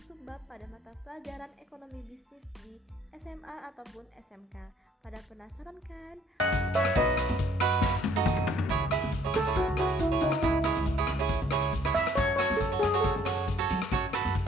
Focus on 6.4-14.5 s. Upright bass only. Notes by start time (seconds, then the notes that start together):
Already playing: F#2
6.96 B1
7.30 F#2
8.05 F#2
8.70 C#2
9.04 C#2
9.36 C#2
9.68 C#2
10.22 C#3
10.43 C#2
10.77 C#2
11.09 C#2
11.42 C#2
11.95 F2
12.17 F#2
12.50 F#2
12.83 F#2
13.16 F#2
13.71 F#3
13.92 F#2
14.25 F#2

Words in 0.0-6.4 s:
subbab pada mata pelajaran ekonomi bisnis di SMA ataupun SMK. Pada penasaran kan?